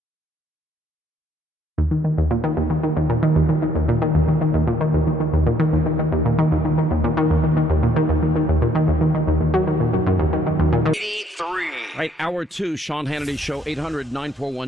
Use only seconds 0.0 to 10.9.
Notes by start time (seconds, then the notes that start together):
1.78 D#2
1.91 D#3
2.04 D#3
2.18 D#2
2.31 A#2
2.44 D#3
2.57 D#2
2.70 D#3
2.83 D#3
2.97 D#2
3.09 A#2
3.23 D#3
3.36 D#2
3.49 D#3
3.62 D#3
3.75 D#2
3.88 A#2
4.02 D#3
4.15 D#2
4.28 D#3
4.41 D#3
4.54 D#2
4.67 A#2
4.81 D#3
4.94 D#2
5.07 D#3
5.20 D#3
5.33 D#2
5.47 A#2
5.60 D#3
5.73 D#2
5.86 D#3
5.99 D#3
6.12 D#2
6.25 A#2
6.39 D#3
6.52 D#2
6.65 D#3
6.78 D#3
6.91 D#2
7.04 A#2
7.17 D#3
7.30 D#2
7.44 D#3
7.57 D#3
7.70 D#2
7.83 A#2
7.96 D#3
8.09 D#2
8.23 D#3
8.36 D#3
8.49 D#2
8.62 A#2
8.75 D#3
8.88 D#2
9.01 D#3
9.14 D#3
9.27 D#2
9.41 D#2
9.54 F#3
9.67 D#3
9.80 A#2
9.93 F#2
10.06 F#2
10.20 D#2
10.33 D#3
10.46 D#3
10.59 D#2
10.72 A#2
10.86 D#3